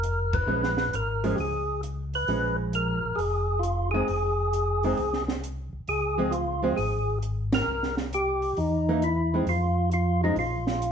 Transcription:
Already playing: F1 A#4
0.03 closed hi-hat
0.33 B4, kick, ride
0.47 A#1 F3 G#3 C#4
0.63 snare
0.77 snare
0.93 G#1 A#4, closed hi-hat
1.24 F3 G#3 C#4, open hi-hat
1.35 C#2 G4, open hi-hat
1.40 G#4
1.83 closed hi-hat
2.14 B4, open hi-hat
2.27 A#1 F3 G#3 C#4, open hi-hat
2.73 A#4, closed hi-hat
3.04 A#1
3.16 F1 G#4, open hi-hat
3.59 F4, closed hi-hat
3.91 D#3 G#3 G#4
3.95 C4
4.08 F1, open hi-hat
4.53 closed hi-hat
4.83 D#3 G#3 C4, open hi-hat
4.97 C2, open hi-hat
5.13 snare
5.28 snare
5.44 closed hi-hat
5.73 C2
5.87 C#2 G#4, open hi-hat
6.18 F3 G#3 C4
6.31 F4, closed hi-hat
6.63 F3 G#3 C4
6.76 G#1 G#4, open hi-hat
7.22 closed hi-hat
7.52 A#4, snare, ride
7.68 C2
7.83 snare
7.97 snare
8.13 G4, closed hi-hat
8.42 open hi-hat
8.57 E2 D#4, open hi-hat
8.89 E3 A#3 D#4
9.02 E4, closed hi-hat
9.34 D#3 G#3 C4
9.46 F2 F4, open hi-hat
9.91 F4, closed hi-hat
10.24 F3 G#3 C#4 D#4
10.35 A#1 F4, open hi-hat
10.67 snare
10.82 closed hi-hat

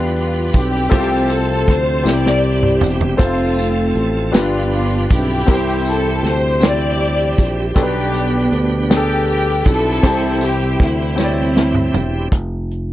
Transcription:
Already playing: E2 D3 G3 B3 D4 F4 G4 B4
0.16 F4, closed hi-hat
0.53 B1 C4 G4, kick, closed hi-hat, tambourine
0.90 C2 C3 F3 A3 C4 F4 A4 C5, kick, closed hi-hat, tambourine
1.30 A4, closed hi-hat, tambourine
1.68 D2 C5, kick, snare, closed hi-hat
2.03 C2 C3 E3 C4 E4 G4 C5, snare, tambourine
2.07 G3 C4 G4 D5
2.26 snare
2.63 mid tom
2.81 E1, floor tom, tambourine
3.01 floor tom
3.17 F1 F3 A3 C4 F4 A4 C5, kick, closed hi-hat, tambourine
3.23 A3 C4 F4
3.58 closed hi-hat, tambourine
3.95 A1, closed hi-hat
4.32 G1 G2 F3 D4 F4 G4 B4, snare, closed hi-hat, tambourine
4.36 B3 D4 F4
4.73 F4, closed hi-hat
5.10 B1 C4 E4 G4, kick, closed hi-hat, tambourine
5.46 C2 C3 E3 G3 C4 E4 F#4 G4 A#4, kick, closed hi-hat, tambourine
5.54 G4 C5
5.85 closed hi-hat, tambourine
5.90 A4
6.23 D2, snare, closed hi-hat
6.28 C5
6.60 C4 E4 G4 C5, snare, closed hi-hat, tambourine
6.64 G4 D5
6.69 D5
7.01 closed hi-hat
7.38 A#1, kick, closed hi-hat, tambourine
7.74 B1 B2 D3 G3 B3 D4 F4 G4 A4 B4, kick, closed hi-hat, tambourine
7.79 B3 D4 G4 B4
8.14 closed hi-hat, tambourine
8.52 D2, closed hi-hat
8.89 B3 D4 G4 G#4, snare, closed hi-hat, tambourine
8.97 A4
9.28 G4, closed hi-hat
9.64 B1 A4, kick, closed hi-hat, tambourine
9.69 C4 E4
10.03 C2 C3 E3 G3 C4 E4 G4 C5, kick, closed hi-hat, tambourine
10.41 G4, closed hi-hat, tambourine
10.79 D2 E4, kick, snare, closed hi-hat
11.16 C4 E4 G4 C#5, snare, tambourine
11.21 G3 C4 E4 D5
11.57 snare
11.74 mid tom
11.94 E1, floor tom, tambourine
12.32 F1, kick, closed hi-hat
12.71 closed hi-hat

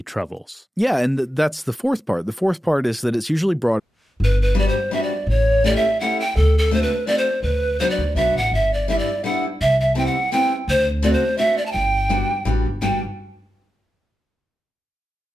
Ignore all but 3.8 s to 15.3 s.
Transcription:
4.20 G1
4.24 B4
4.42 B4
4.55 G3 B3 D4 F#4 D5
4.68 C5
4.91 G3 B3 D4 F#4 E5
5.03 D5
5.27 A1 C#5
5.64 A3 C#4 E4 G4 D5
5.76 E5
6.00 A3 C#4 E4 G4 F#5
6.20 G5
6.36 D2 A4
6.59 A4
6.71 A3 C4 D4 F#4 C5
6.83 B4
7.07 A3 C4 D4 F#4 D5
7.18 C5
7.43 D2 B4
7.80 F#3 B3 D4 F#4 C5
7.90 D5
7.98 D2
8.15 B1 F#3 B3 D4 F#4 E5
8.36 A1 F#5
8.51 G1 E5
8.74 D5
8.88 G3 B3 D4 E4 E5
8.99 D5
9.24 G3 B3 D4 E4 F#5
9.61 C2 E5
9.81 E5
9.95 G3 B3 C4 E4 G5 A5
10.06 F#5
10.32 G3 B3 C4 E4 G5
10.68 D2 C5
11.02 A3 C4 D4 F#4 D5
11.13 C5
11.38 A3 C4 D4 F#4 E5
11.58 D5
11.66 A5
11.72 G1 G5
12.09 G3 B3 D4 F#4
12.45 A1 G3 B3 D4 F#4
12.66 G1
12.82 G1 G3 B3 D4 F#4 G5

